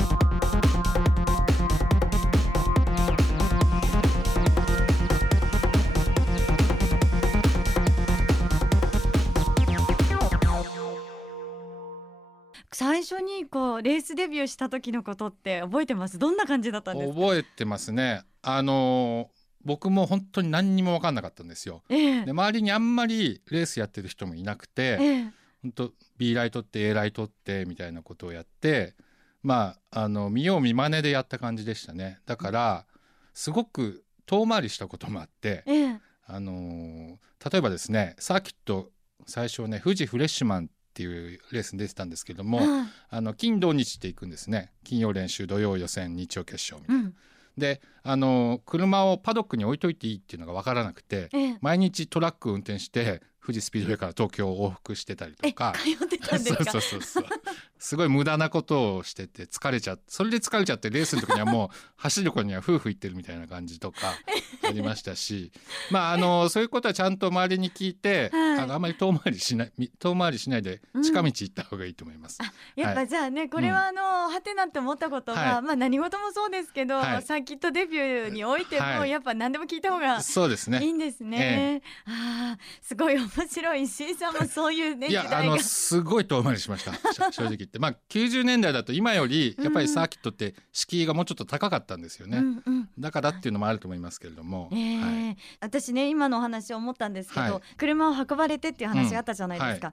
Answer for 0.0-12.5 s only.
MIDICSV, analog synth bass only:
0, 0, Header, 1, 2, 480
1, 0, Start_track
1, 0, Key_signature, -4, "minor"
1, 0, Tempo, 425532
1, 235, Time_signature, 4, 2, 24, 8
1, 14142, End_track
2, 0, Start_track
2, 0, Title_t, "Analog synth bass"
2, 0, Program_c, 0, 38
2, 114, Note_on_c, 0, 32, 94
2, 180, Note_off_c, 0, 32, 0
2, 355, Note_on_c, 0, 29, 83
2, 421, Note_off_c, 0, 29, 0
2, 474, Note_on_c, 0, 29, 99
2, 540, Note_off_c, 0, 29, 0
2, 594, Note_on_c, 0, 29, 95
2, 660, Note_off_c, 0, 29, 0
2, 834, Note_on_c, 0, 27, 87
2, 900, Note_off_c, 0, 27, 0
2, 954, Note_on_c, 0, 27, 96
2, 1020, Note_off_c, 0, 27, 0
2, 1074, Note_on_c, 0, 27, 94
2, 1140, Note_off_c, 0, 27, 0
2, 1314, Note_on_c, 0, 29, 89
2, 1380, Note_off_c, 0, 29, 0
2, 1434, Note_on_c, 0, 29, 104
2, 1500, Note_off_c, 0, 29, 0
2, 1554, Note_on_c, 0, 29, 95
2, 1620, Note_off_c, 0, 29, 0
2, 1794, Note_on_c, 0, 31, 90
2, 1860, Note_off_c, 0, 31, 0
2, 1914, Note_on_c, 0, 31, 105
2, 1980, Note_off_c, 0, 31, 0
2, 2034, Note_on_c, 0, 31, 95
2, 2100, Note_off_c, 0, 31, 0
2, 2274, Note_on_c, 0, 29, 89
2, 2340, Note_off_c, 0, 29, 0
2, 2394, Note_on_c, 0, 29, 98
2, 2460, Note_off_c, 0, 29, 0
2, 2514, Note_on_c, 0, 29, 91
2, 2580, Note_off_c, 0, 29, 0
2, 2754, Note_on_c, 0, 29, 88
2, 2820, Note_off_c, 0, 29, 0
2, 2874, Note_on_c, 0, 29, 101
2, 2940, Note_off_c, 0, 29, 0
2, 2994, Note_on_c, 0, 29, 92
2, 3060, Note_off_c, 0, 29, 0
2, 3234, Note_on_c, 0, 29, 89
2, 3300, Note_off_c, 0, 29, 0
2, 3355, Note_on_c, 0, 29, 100
2, 3421, Note_off_c, 0, 29, 0
2, 3475, Note_on_c, 0, 29, 100
2, 3540, Note_off_c, 0, 29, 0
2, 3715, Note_on_c, 0, 32, 89
2, 3780, Note_off_c, 0, 32, 0
2, 3834, Note_on_c, 0, 32, 103
2, 3900, Note_off_c, 0, 32, 0
2, 3954, Note_on_c, 0, 32, 93
2, 4020, Note_off_c, 0, 32, 0
2, 4194, Note_on_c, 0, 29, 84
2, 4260, Note_off_c, 0, 29, 0
2, 4314, Note_on_c, 0, 29, 98
2, 4380, Note_off_c, 0, 29, 0
2, 4434, Note_on_c, 0, 29, 96
2, 4500, Note_off_c, 0, 29, 0
2, 4674, Note_on_c, 0, 27, 86
2, 4740, Note_off_c, 0, 27, 0
2, 4794, Note_on_c, 0, 27, 95
2, 4860, Note_off_c, 0, 27, 0
2, 4914, Note_on_c, 0, 27, 94
2, 4980, Note_off_c, 0, 27, 0
2, 5154, Note_on_c, 0, 29, 92
2, 5220, Note_off_c, 0, 29, 0
2, 5274, Note_on_c, 0, 29, 103
2, 5340, Note_off_c, 0, 29, 0
2, 5394, Note_on_c, 0, 29, 99
2, 5460, Note_off_c, 0, 29, 0
2, 5634, Note_on_c, 0, 31, 86
2, 5700, Note_off_c, 0, 31, 0
2, 5754, Note_on_c, 0, 31, 102
2, 5820, Note_off_c, 0, 31, 0
2, 5874, Note_on_c, 0, 31, 93
2, 5940, Note_off_c, 0, 31, 0
2, 6114, Note_on_c, 0, 29, 88
2, 6180, Note_off_c, 0, 29, 0
2, 6234, Note_on_c, 0, 29, 101
2, 6300, Note_off_c, 0, 29, 0
2, 6354, Note_on_c, 0, 29, 95
2, 6420, Note_off_c, 0, 29, 0
2, 6594, Note_on_c, 0, 29, 88
2, 6660, Note_off_c, 0, 29, 0
2, 6715, Note_on_c, 0, 29, 98
2, 6781, Note_off_c, 0, 29, 0
2, 6835, Note_on_c, 0, 29, 94
2, 6901, Note_off_c, 0, 29, 0
2, 7075, Note_on_c, 0, 29, 91
2, 7140, Note_off_c, 0, 29, 0
2, 7194, Note_on_c, 0, 29, 103
2, 7260, Note_off_c, 0, 29, 0
2, 7314, Note_on_c, 0, 29, 97
2, 7380, Note_off_c, 0, 29, 0
2, 7555, Note_on_c, 0, 32, 86
2, 7621, Note_off_c, 0, 32, 0
2, 7674, Note_on_c, 0, 32, 104
2, 7740, Note_off_c, 0, 32, 0
2, 7794, Note_on_c, 0, 32, 93
2, 7860, Note_off_c, 0, 32, 0
2, 8034, Note_on_c, 0, 29, 88
2, 8100, Note_off_c, 0, 29, 0
2, 8154, Note_on_c, 0, 29, 103
2, 8220, Note_off_c, 0, 29, 0
2, 8274, Note_on_c, 0, 29, 98
2, 8340, Note_off_c, 0, 29, 0
2, 8514, Note_on_c, 0, 27, 89
2, 8580, Note_off_c, 0, 27, 0
2, 8634, Note_on_c, 0, 27, 101
2, 8700, Note_off_c, 0, 27, 0
2, 8754, Note_on_c, 0, 27, 97
2, 8820, Note_off_c, 0, 27, 0
2, 8994, Note_on_c, 0, 29, 88
2, 9060, Note_off_c, 0, 29, 0
2, 9114, Note_on_c, 0, 29, 99
2, 9180, Note_off_c, 0, 29, 0
2, 9234, Note_on_c, 0, 29, 98
2, 9300, Note_off_c, 0, 29, 0
2, 9474, Note_on_c, 0, 31, 89
2, 9540, Note_off_c, 0, 31, 0
2, 9594, Note_on_c, 0, 31, 102
2, 9660, Note_off_c, 0, 31, 0
2, 9714, Note_on_c, 0, 31, 94
2, 9780, Note_off_c, 0, 31, 0
2, 9954, Note_on_c, 0, 29, 87
2, 10020, Note_off_c, 0, 29, 0
2, 10074, Note_on_c, 0, 29, 97
2, 10140, Note_off_c, 0, 29, 0
2, 10194, Note_on_c, 0, 29, 88
2, 10260, Note_off_c, 0, 29, 0
2, 10434, Note_on_c, 0, 29, 87
2, 10500, Note_off_c, 0, 29, 0
2, 10554, Note_on_c, 0, 29, 102
2, 10620, Note_off_c, 0, 29, 0
2, 10674, Note_on_c, 0, 29, 96
2, 10740, Note_off_c, 0, 29, 0
2, 10914, Note_on_c, 0, 41, 90
2, 10980, Note_off_c, 0, 41, 0
2, 11034, Note_on_c, 0, 41, 100
2, 11100, Note_off_c, 0, 41, 0
2, 11154, Note_on_c, 0, 27, 97
2, 11220, Note_off_c, 0, 27, 0
2, 11395, Note_on_c, 0, 41, 88
2, 11460, Note_off_c, 0, 41, 0
2, 11514, Note_on_c, 0, 31, 107
2, 11580, Note_off_c, 0, 31, 0
2, 11635, Note_on_c, 0, 32, 92
2, 11701, Note_off_c, 0, 32, 0
2, 11754, Note_on_c, 0, 29, 102
2, 11978, Note_off_c, 0, 29, 0
2, 14142, End_track
0, 0, End_of_file